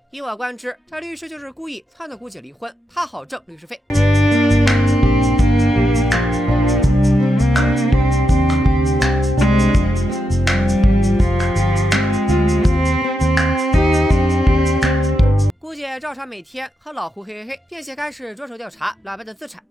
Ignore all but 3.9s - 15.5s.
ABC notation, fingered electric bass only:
X:1
M:4/4
L:1/16
Q:"Swing 16ths" 1/4=83
K:Cm
V:1 name="Fingered electric bass" clef=bass
G,,,2 z G,,,3 B,,,2 G,,,2 B,,,4 B,,,2 | C,,2 z C,,2 z C,,2 E,,2 D,,2 C,,2 C,,2 | F,,,2 z F,,,3 A,,,2 F,,,2 G,,,4 D,,2 | E,,2 z E,,2 z E,,2 F,,2 E,,2 D,,2 G,,,2 |]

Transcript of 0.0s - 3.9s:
以我观之，这律师就是故意撺掇古姐离婚，他好挣律师费。